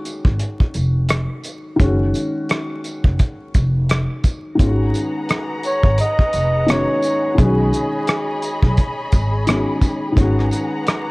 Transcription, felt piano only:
0, 0, Header, 1, 2, 480
1, 0, Start_track
1, 0, Tempo, 697674
1, 1240, Time_signature, 4, 2, 24, 8
1, 7643, End_track
2, 0, Start_track
2, 0, Title_t, "Felt piano"
2, 0, Program_c, 0, 0
2, 0, Control_c, 0, 64, 127
2, 0, Note_on_c, 0, 51, 74
2, 0, Note_on_c, 0, 56, 69
2, 0, Note_on_c, 0, 61, 75
2, 0, Note_on_c, 0, 66, 85
2, 1196, Note_off_c, 0, 51, 0
2, 1205, Note_off_c, 0, 56, 0
2, 1210, Note_on_c, 0, 51, 78
2, 1215, Note_off_c, 0, 61, 0
2, 1226, Note_on_c, 0, 56, 68
2, 1244, Note_on_c, 0, 61, 72
2, 1246, Note_off_c, 0, 66, 0
2, 1250, Control_c, 0, 64, 0
2, 1259, Note_on_c, 0, 66, 86
2, 1372, Control_c, 0, 64, 127
2, 3118, Note_off_c, 0, 51, 0
2, 3126, Note_off_c, 0, 56, 0
2, 3131, Note_on_c, 0, 51, 61
2, 3134, Note_off_c, 0, 61, 0
2, 3142, Note_off_c, 0, 66, 0
2, 3143, Note_on_c, 0, 56, 55
2, 3161, Note_on_c, 0, 61, 55
2, 3168, Control_c, 0, 64, 0
2, 3181, Note_on_c, 0, 65, 59
2, 3222, Note_off_c, 0, 65, 0
2, 3225, Note_on_c, 0, 66, 69
2, 3301, Control_c, 0, 64, 127
2, 4558, Note_off_c, 0, 51, 0
2, 4564, Note_off_c, 0, 56, 0
2, 4573, Note_off_c, 0, 61, 0
2, 4584, Note_on_c, 0, 51, 53
2, 4589, Note_on_c, 0, 56, 43
2, 4595, Note_off_c, 0, 66, 0
2, 4599, Note_on_c, 0, 61, 50
2, 4605, Note_on_c, 0, 66, 57
2, 5044, Note_off_c, 0, 51, 0
2, 5054, Note_on_c, 0, 51, 60
2, 5060, Note_off_c, 0, 56, 0
2, 5070, Note_on_c, 0, 56, 58
2, 5080, Note_off_c, 0, 61, 0
2, 5083, Note_off_c, 0, 66, 0
2, 5089, Control_c, 0, 64, 0
2, 5091, Note_on_c, 0, 61, 61
2, 5107, Note_on_c, 0, 66, 72
2, 5199, Control_c, 0, 64, 127
2, 6480, Note_off_c, 0, 51, 0
2, 6488, Note_off_c, 0, 56, 0
2, 6498, Note_off_c, 0, 61, 0
2, 6506, Note_off_c, 0, 66, 0
2, 6515, Note_on_c, 0, 51, 50
2, 6526, Note_on_c, 0, 56, 47
2, 6534, Note_on_c, 0, 61, 50
2, 6545, Note_on_c, 0, 66, 53
2, 6954, Note_off_c, 0, 51, 0
2, 6964, Note_on_c, 0, 51, 64
2, 6973, Note_off_c, 0, 56, 0
2, 6983, Note_on_c, 0, 56, 62
2, 6990, Note_off_c, 0, 61, 0
2, 7000, Note_on_c, 0, 61, 59
2, 7008, Note_off_c, 0, 66, 0
2, 7008, Control_c, 0, 64, 0
2, 7018, Note_on_c, 0, 66, 74
2, 7137, Control_c, 0, 64, 127
2, 7643, Note_off_c, 0, 51, 0
2, 7643, Note_off_c, 0, 56, 0
2, 7643, Note_off_c, 0, 61, 0
2, 7643, Note_off_c, 0, 66, 0
2, 7643, End_track
0, 0, End_of_file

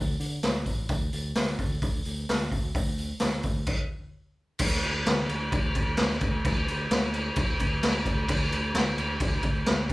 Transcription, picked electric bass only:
0, 0, Header, 1, 2, 480
1, 0, Start_track
1, 0, Tempo, 461538
1, 931, Time_signature, 4, 2, 24, 8
1, 10326, End_track
2, 0, Start_track
2, 0, Title_t, "Picked electric bass"
2, 0, Program_c, 0, 34
2, 0, Note_on_c, 0, 38, 79
2, 160, Note_off_c, 0, 38, 0
2, 207, Note_on_c, 0, 50, 79
2, 401, Note_off_c, 0, 50, 0
2, 462, Note_on_c, 0, 38, 83
2, 650, Note_off_c, 0, 38, 0
2, 689, Note_on_c, 0, 33, 84
2, 883, Note_off_c, 0, 33, 0
2, 929, Note_on_c, 0, 38, 90
2, 1124, Note_off_c, 0, 38, 0
2, 1178, Note_on_c, 0, 38, 83
2, 1370, Note_off_c, 0, 38, 0
2, 1411, Note_on_c, 0, 38, 85
2, 1606, Note_off_c, 0, 38, 0
2, 1655, Note_on_c, 0, 38, 85
2, 1849, Note_off_c, 0, 38, 0
2, 1892, Note_on_c, 0, 38, 81
2, 2088, Note_off_c, 0, 38, 0
2, 2145, Note_on_c, 0, 38, 74
2, 2336, Note_off_c, 0, 38, 0
2, 2391, Note_on_c, 0, 38, 80
2, 2580, Note_off_c, 0, 38, 0
2, 2616, Note_on_c, 0, 38, 83
2, 2811, Note_off_c, 0, 38, 0
2, 2855, Note_on_c, 0, 38, 88
2, 3244, Note_off_c, 0, 38, 0
2, 3347, Note_on_c, 0, 38, 85
2, 3538, Note_off_c, 0, 38, 0
2, 3581, Note_on_c, 0, 38, 78
2, 3775, Note_off_c, 0, 38, 0
2, 4785, Note_on_c, 0, 38, 93
2, 4987, Note_off_c, 0, 38, 0
2, 5026, Note_on_c, 0, 38, 85
2, 5228, Note_off_c, 0, 38, 0
2, 5260, Note_on_c, 0, 38, 91
2, 5464, Note_off_c, 0, 38, 0
2, 5496, Note_on_c, 0, 38, 88
2, 5702, Note_off_c, 0, 38, 0
2, 5742, Note_on_c, 0, 38, 93
2, 5945, Note_off_c, 0, 38, 0
2, 5983, Note_on_c, 0, 38, 89
2, 6185, Note_off_c, 0, 38, 0
2, 6224, Note_on_c, 0, 38, 87
2, 6426, Note_off_c, 0, 38, 0
2, 6461, Note_on_c, 0, 38, 85
2, 6663, Note_off_c, 0, 38, 0
2, 6705, Note_on_c, 0, 38, 94
2, 6906, Note_off_c, 0, 38, 0
2, 6936, Note_on_c, 0, 38, 87
2, 7140, Note_off_c, 0, 38, 0
2, 7184, Note_on_c, 0, 38, 94
2, 7586, Note_off_c, 0, 38, 0
2, 7659, Note_on_c, 0, 38, 91
2, 7861, Note_off_c, 0, 38, 0
2, 7902, Note_on_c, 0, 38, 89
2, 8102, Note_off_c, 0, 38, 0
2, 8144, Note_on_c, 0, 38, 88
2, 8343, Note_off_c, 0, 38, 0
2, 8381, Note_on_c, 0, 38, 89
2, 8581, Note_off_c, 0, 38, 0
2, 8618, Note_on_c, 0, 38, 97
2, 8818, Note_off_c, 0, 38, 0
2, 8855, Note_on_c, 0, 38, 89
2, 9056, Note_off_c, 0, 38, 0
2, 9093, Note_on_c, 0, 38, 94
2, 9295, Note_off_c, 0, 38, 0
2, 9335, Note_on_c, 0, 38, 89
2, 9535, Note_off_c, 0, 38, 0
2, 9575, Note_on_c, 0, 38, 88
2, 9775, Note_off_c, 0, 38, 0
2, 9811, Note_on_c, 0, 38, 84
2, 10012, Note_off_c, 0, 38, 0
2, 10073, Note_on_c, 0, 38, 91
2, 10265, Note_off_c, 0, 38, 0
2, 10291, Note_on_c, 0, 38, 87
2, 10326, Note_off_c, 0, 38, 0
2, 10326, End_track
0, 0, End_of_file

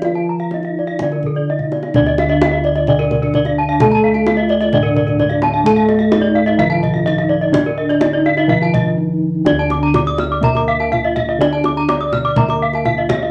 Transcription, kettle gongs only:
0, 0, Header, 1, 2, 480
1, 0, Start_track
1, 0, Tempo, 485830
1, 35, Time_signature, 4, 2, 24, 8
1, 1473, Tempo, 464396
1, 7713, Tempo, 485044
1, 13426, End_track
2, 0, Start_track
2, 0, Title_t, "Kettle gongs"
2, 0, Program_c, 0, 14
2, 0, Note_on_c, 0, 53, 58
2, 39, Note_on_c, 0, 65, 52
2, 484, Note_off_c, 0, 53, 0
2, 524, Note_on_c, 0, 63, 38
2, 603, Note_off_c, 0, 63, 0
2, 998, Note_on_c, 0, 50, 45
2, 1436, Note_off_c, 0, 65, 0
2, 1473, Note_on_c, 0, 63, 35
2, 1556, Note_off_c, 0, 63, 0
2, 1949, Note_on_c, 0, 62, 75
2, 2002, Note_on_c, 0, 38, 99
2, 2390, Note_off_c, 0, 50, 0
2, 2432, Note_on_c, 0, 63, 43
2, 2514, Note_off_c, 0, 63, 0
2, 3345, Note_off_c, 0, 62, 0
2, 3387, Note_on_c, 0, 63, 46
2, 3469, Note_off_c, 0, 63, 0
2, 3876, Note_on_c, 0, 69, 65
2, 4348, Note_on_c, 0, 63, 53
2, 4430, Note_off_c, 0, 63, 0
2, 4804, Note_off_c, 0, 38, 0
2, 4827, Note_on_c, 0, 45, 70
2, 5264, Note_off_c, 0, 69, 0
2, 5300, Note_on_c, 0, 63, 49
2, 5382, Note_off_c, 0, 63, 0
2, 5782, Note_on_c, 0, 69, 66
2, 6218, Note_off_c, 0, 45, 0
2, 6254, Note_on_c, 0, 63, 53
2, 6336, Note_off_c, 0, 63, 0
2, 6737, Note_on_c, 0, 50, 65
2, 7186, Note_off_c, 0, 69, 0
2, 7223, Note_on_c, 0, 63, 47
2, 7305, Note_off_c, 0, 63, 0
2, 7710, Note_on_c, 0, 62, 73
2, 8144, Note_off_c, 0, 50, 0
2, 8180, Note_on_c, 0, 63, 51
2, 8260, Note_off_c, 0, 63, 0
2, 8656, Note_on_c, 0, 50, 60
2, 9095, Note_off_c, 0, 62, 0
2, 9146, Note_on_c, 0, 63, 47
2, 9226, Note_off_c, 0, 63, 0
2, 9624, Note_on_c, 0, 62, 56
2, 9673, Note_on_c, 0, 38, 86
2, 10057, Note_off_c, 0, 50, 0
2, 11027, Note_off_c, 0, 62, 0
2, 11060, Note_on_c, 0, 63, 39
2, 11139, Note_off_c, 0, 63, 0
2, 11533, Note_on_c, 0, 62, 49
2, 12033, Note_on_c, 0, 63, 41
2, 12112, Note_off_c, 0, 63, 0
2, 12497, Note_off_c, 0, 38, 0
2, 12511, Note_on_c, 0, 50, 48
2, 12945, Note_off_c, 0, 62, 0
2, 12990, Note_on_c, 0, 63, 43
2, 13069, Note_off_c, 0, 63, 0
2, 13426, Note_off_c, 0, 50, 0
2, 13426, End_track
0, 0, End_of_file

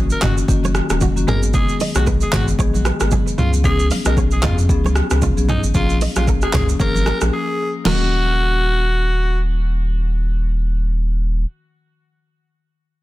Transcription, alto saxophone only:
0, 0, Header, 1, 2, 480
1, 0, Start_track
1, 0, Key_signature, -6, "minor"
1, 0, Tempo, 526316
1, 1402, Time_signature, 4, 2, 24, 8
1, 11881, End_track
2, 0, Start_track
2, 0, Title_t, "Alto saxophone"
2, 0, Program_c, 0, 65
2, 109, Note_on_c, 0, 70, 77
2, 192, Note_off_c, 0, 70, 0
2, 210, Note_on_c, 0, 66, 75
2, 325, Note_off_c, 0, 66, 0
2, 1171, Note_on_c, 0, 70, 80
2, 1285, Note_off_c, 0, 70, 0
2, 1409, Note_on_c, 0, 68, 102
2, 1610, Note_off_c, 0, 68, 0
2, 1789, Note_on_c, 0, 66, 81
2, 1871, Note_off_c, 0, 66, 0
2, 2030, Note_on_c, 0, 68, 79
2, 2112, Note_off_c, 0, 68, 0
2, 2129, Note_on_c, 0, 66, 87
2, 2245, Note_off_c, 0, 66, 0
2, 3089, Note_on_c, 0, 65, 79
2, 3204, Note_off_c, 0, 65, 0
2, 3329, Note_on_c, 0, 68, 117
2, 3530, Note_off_c, 0, 68, 0
2, 3706, Note_on_c, 0, 70, 85
2, 3790, Note_off_c, 0, 70, 0
2, 3946, Note_on_c, 0, 68, 78
2, 4030, Note_off_c, 0, 68, 0
2, 4048, Note_on_c, 0, 65, 89
2, 4163, Note_off_c, 0, 65, 0
2, 5008, Note_on_c, 0, 63, 85
2, 5124, Note_off_c, 0, 63, 0
2, 5247, Note_on_c, 0, 65, 105
2, 5449, Note_off_c, 0, 65, 0
2, 5627, Note_on_c, 0, 65, 92
2, 5710, Note_off_c, 0, 65, 0
2, 5867, Note_on_c, 0, 68, 78
2, 5950, Note_off_c, 0, 68, 0
2, 5969, Note_on_c, 0, 68, 82
2, 6084, Note_off_c, 0, 68, 0
2, 6209, Note_on_c, 0, 70, 114
2, 6562, Note_off_c, 0, 70, 0
2, 6689, Note_on_c, 0, 68, 88
2, 7042, Note_off_c, 0, 68, 0
2, 7169, Note_on_c, 0, 66, 99
2, 8569, Note_off_c, 0, 66, 0
2, 11881, End_track
0, 0, End_of_file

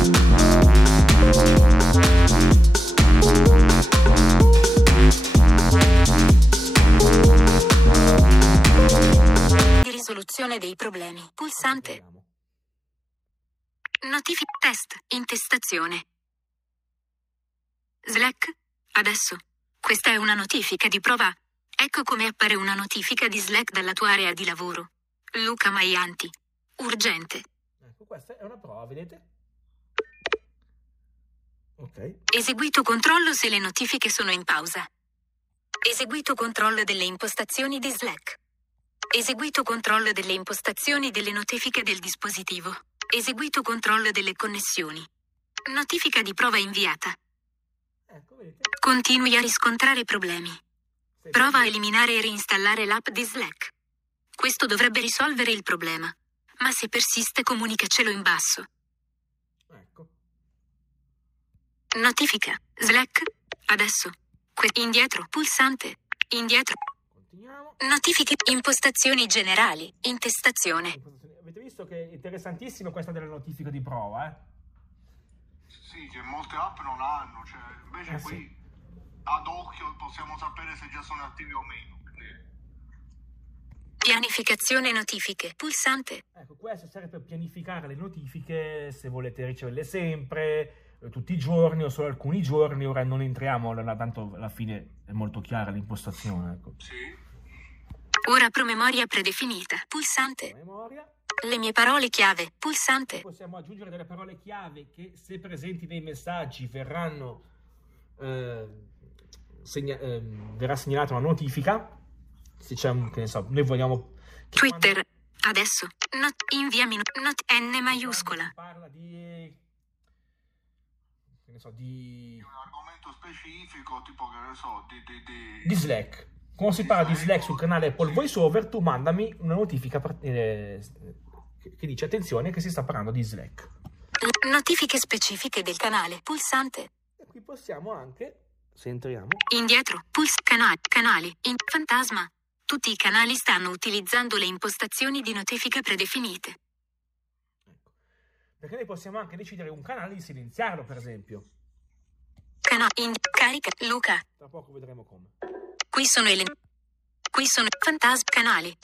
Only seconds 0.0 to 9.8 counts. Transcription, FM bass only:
0, 0, Header, 1, 2, 480
1, 0, Start_track
1, 0, Key_signature, -4, "minor"
1, 0, Tempo, 472441
1, 1591, Time_signature, 4, 2, 24, 8
1, 9986, End_track
2, 0, Start_track
2, 0, Title_t, "FM bass"
2, 0, Program_c, 0, 39
2, 283, Note_on_c, 0, 29, 99
2, 614, Note_off_c, 0, 29, 0
2, 631, Note_on_c, 0, 32, 96
2, 1094, Note_off_c, 0, 32, 0
2, 1111, Note_on_c, 0, 29, 100
2, 1334, Note_off_c, 0, 29, 0
2, 1351, Note_on_c, 0, 29, 97
2, 1574, Note_off_c, 0, 29, 0
2, 1591, Note_on_c, 0, 29, 98
2, 1942, Note_off_c, 0, 29, 0
2, 1963, Note_on_c, 0, 41, 99
2, 2294, Note_off_c, 0, 41, 0
2, 2312, Note_on_c, 0, 29, 95
2, 2535, Note_off_c, 0, 29, 0
2, 3032, Note_on_c, 0, 29, 101
2, 3254, Note_off_c, 0, 29, 0
2, 3271, Note_on_c, 0, 29, 91
2, 3494, Note_off_c, 0, 29, 0
2, 3511, Note_on_c, 0, 29, 98
2, 3862, Note_off_c, 0, 29, 0
2, 4123, Note_on_c, 0, 29, 100
2, 4454, Note_off_c, 0, 29, 0
2, 4951, Note_on_c, 0, 32, 102
2, 5174, Note_off_c, 0, 32, 0
2, 5431, Note_on_c, 0, 29, 95
2, 5782, Note_off_c, 0, 29, 0
2, 5803, Note_on_c, 0, 41, 99
2, 6134, Note_off_c, 0, 41, 0
2, 6152, Note_on_c, 0, 29, 95
2, 6374, Note_off_c, 0, 29, 0
2, 6872, Note_on_c, 0, 29, 100
2, 7094, Note_off_c, 0, 29, 0
2, 7112, Note_on_c, 0, 29, 91
2, 7334, Note_off_c, 0, 29, 0
2, 7352, Note_on_c, 0, 29, 96
2, 7702, Note_off_c, 0, 29, 0
2, 7963, Note_on_c, 0, 29, 99
2, 8294, Note_off_c, 0, 29, 0
2, 8312, Note_on_c, 0, 32, 97
2, 8774, Note_off_c, 0, 32, 0
2, 8792, Note_on_c, 0, 29, 98
2, 9014, Note_off_c, 0, 29, 0
2, 9032, Note_on_c, 0, 29, 93
2, 9254, Note_off_c, 0, 29, 0
2, 9272, Note_on_c, 0, 29, 93
2, 9622, Note_off_c, 0, 29, 0
2, 9643, Note_on_c, 0, 41, 97
2, 9974, Note_off_c, 0, 41, 0
2, 9986, End_track
0, 0, End_of_file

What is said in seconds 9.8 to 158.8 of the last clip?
di risoluzione dei problemi. Pulsante. Notifiche test. Intestazione. Slack. Adesso. Questa è una notifica di prova. Ecco come appare una notifica di Slack dalla tua area di lavoro. Luca Maianti. Urgente. Ecco, questa è una prova, vedete? Ok. Eseguito controllo se le notifiche sono in pausa. Eseguito controllo delle impostazioni di Slack. Eseguito controllo delle impostazioni delle notifiche del dispositivo. Eseguito controllo delle connessioni. Notifica di prova inviata. Ecco? Continui a riscontrare problemi. Prova a eliminare e reinstallare l'app di Slack. Questo dovrebbe risolvere il problema. Ma se persiste comunicacelo in basso. Ecco. Notifica. Slack. Adesso. Que- indietro. Pulsante. Indietro. Continuiamo. Notifiche. Impostazioni generali. Intestazione. Avete visto che è interessantissimo questa della notifica di prova, eh? Sì, che molte app non hanno, cioè, invece Eh, qui sì. ad occhio possiamo sapere se già sono attivi o meno. Quindi, Pianificazione notifiche. Pulsante. Ecco, questo serve per pianificare le notifiche se volete riceverle sempre, tutti i giorni o solo alcuni giorni. Ora non entriamo, tanto alla fine è molto chiara l'impostazione. Ecco. sì, Ora promemoria predefinita. Pulsante. Memoria. Le mie parole chiave. Pulsante. Possiamo aggiungere delle parole chiave che, se presenti nei messaggi, verranno. eh, segna- ehm, verrà segnalata una notifica. Se c'è un. che ne so, noi vogliamo. Twitter. Adesso. Not. Inviami. Not. N quando- maiuscola. quando parla di. Ne so, di. un argomento specifico, tipo che ne so, di... di, di... di Slack. Quando si parla di Slack sul canale Apple VoiceOver, tu mandami una notifica eh, che dice attenzione che si sta parlando di Slack. Notifiche specifiche del canale. Pulsante. E qui possiamo anche, se entriamo, Indietro. Puls. Canali. Canali. In. Fantasma. Tutti i canali stanno utilizzando le impostazioni di notifica predefinite. Perché noi possiamo anche decidere un canale di silenziarlo, per esempio. Canale. In. Carica. Luca. Tra poco vedremo come. Qui sono i. Qui sono fantasma canali.